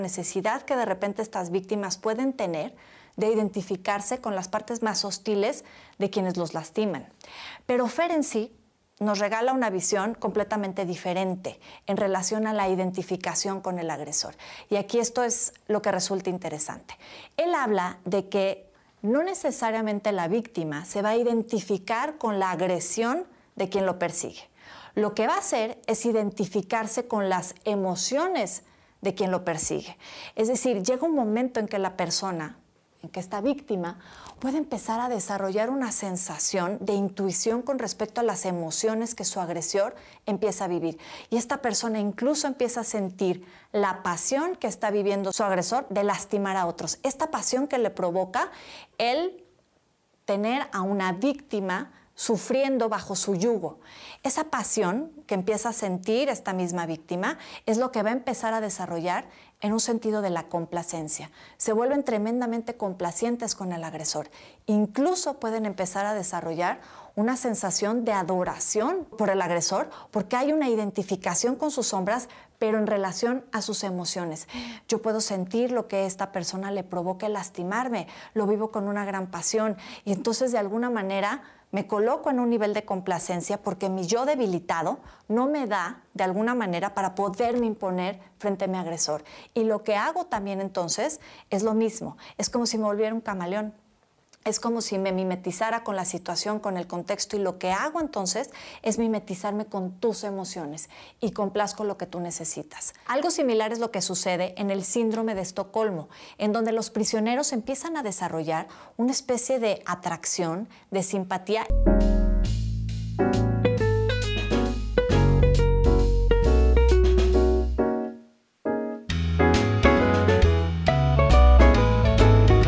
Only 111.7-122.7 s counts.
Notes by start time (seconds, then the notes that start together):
Already playing: E1 C#5
111.86 F#3 G#3 C#4 D#4
112.01 open hi-hat
112.44 A1, open hi-hat
112.89 open hi-hat
113.19 G3 B3 C#4 F#4
113.33 A1, closed hi-hat
113.65 B4
113.77 G#1 A4, open hi-hat
114.09 B4
114.22 G#4, closed hi-hat
114.36 snare
114.50 A#3 B3 C#4 F#4, snare, open hi-hat
114.65 open hi-hat
114.98 B4
115.09 F#1 A#3 C#4 E4 G#4, snare, open hi-hat
115.14 A#4
115.39 B4, kick
115.54 closed hi-hat
115.59 A#4
115.84 A#3 C#4 E4 F#4, kick, open hi-hat
115.99 open hi-hat
116.31 A#4
116.42 B1 A#3 C#4 D#4 F#4, open hi-hat
116.47 A4
116.77 A#4
116.89 F#4, closed hi-hat
117.03 snare
117.18 snare, open hi-hat
117.33 A#3 C#4 D#4 F#4, open hi-hat
117.78 A#3 C#4 D#4 F#4
118.65 A#3 C#4 D#4 G#4
119.09 E2, ride
119.39 B3 C#4 E4 F#4 G#4
119.54 G#2, snare, hi-hat pedal, ride
119.83 A3 B3 C#4 E4 F#4 G#4 C#5, muted upright bass stroke, kick, ride
119.97 F#2 G#3
120.02 B4
120.13 snare
120.28 F#3 A4, snare
120.42 E2 E3 G#4, ride
120.86 C#2 B3 E5, ride
121.16 A3 C#5
121.30 B1 B3 D5, hi-hat pedal, ride
121.58 A3 B3 C#4 D#4 E4 G#4 C#5, snare
121.74 A1 G#3 B4, ride
122.03 A3 C#5, kick
122.17 G#1 E3 B3 C#4 D#4 E4 G#4 A4, hi-hat pedal, ride
122.48 D#3 F#4, kick, ride
122.61 B1 E3, ride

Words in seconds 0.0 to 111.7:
necesidad que de repente estas víctimas pueden tener de identificarse con las partes más hostiles de quienes los lastiman. Pero Fer en sí nos regala una visión completamente diferente en relación a la identificación con el agresor. Y aquí esto es lo que resulta interesante. Él habla de que no necesariamente la víctima se va a identificar con la agresión de quien lo persigue. Lo que va a hacer es identificarse con las emociones de quien lo persigue. Es decir, llega un momento en que la persona en que esta víctima puede empezar a desarrollar una sensación de intuición con respecto a las emociones que su agresor empieza a vivir. Y esta persona incluso empieza a sentir la pasión que está viviendo su agresor de lastimar a otros. Esta pasión que le provoca el tener a una víctima sufriendo bajo su yugo. Esa pasión que empieza a sentir esta misma víctima es lo que va a empezar a desarrollar en un sentido de la complacencia. Se vuelven tremendamente complacientes con el agresor. Incluso pueden empezar a desarrollar una sensación de adoración por el agresor porque hay una identificación con sus sombras, pero en relación a sus emociones. Yo puedo sentir lo que esta persona le provoque lastimarme, lo vivo con una gran pasión y entonces de alguna manera me coloco en un nivel de complacencia porque mi yo debilitado no me da de alguna manera para poderme imponer frente a mi agresor. Y lo que hago también entonces es lo mismo, es como si me volviera un camaleón es como si me mimetizara con la situación, con el contexto y lo que hago entonces es mimetizarme con tus emociones y complazco lo que tú necesitas. Algo similar es lo que sucede en el síndrome de Estocolmo, en donde los prisioneros empiezan a desarrollar una especie de atracción, de simpatía,